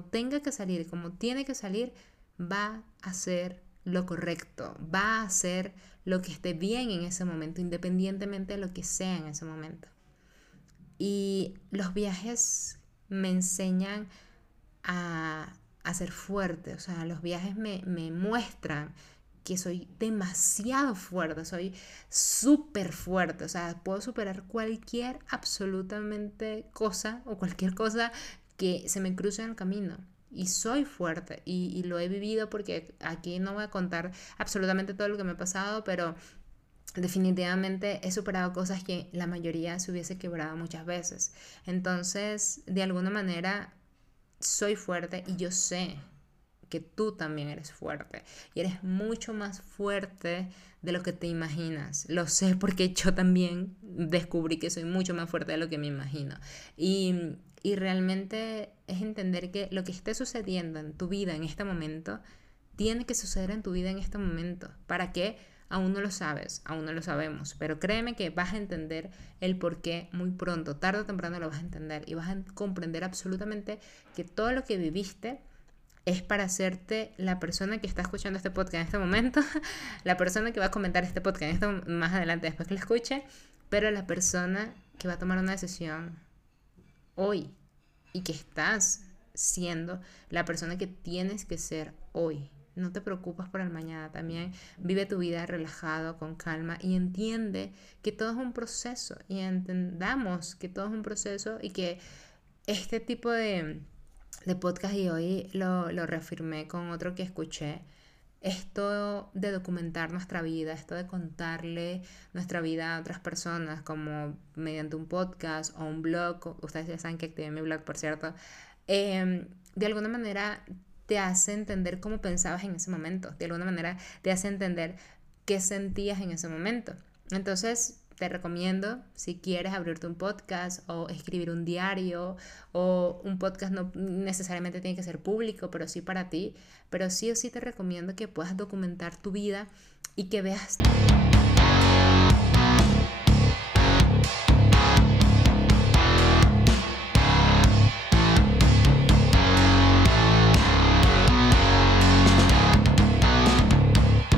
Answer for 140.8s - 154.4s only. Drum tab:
CC |x---x---x---x---|x---x---x---x---|x---x---x---x---|x---x---x---x---|
SD |----------------|o---------------|----------------|o---------------|
BD |o-o-o-o-----o-o-|o---o---o-o---o-|o-o-o-o-o-o---o-|o---o---o---o-o-|

CC |x---x---x---x---|x---x---x---x---|x---x---x---x---|
SD |----------------|o-------------oo|--------o-------|
BD |o-o-o-o-----o---|o---o-o-o-------|o-ooo-o--oo-o--o|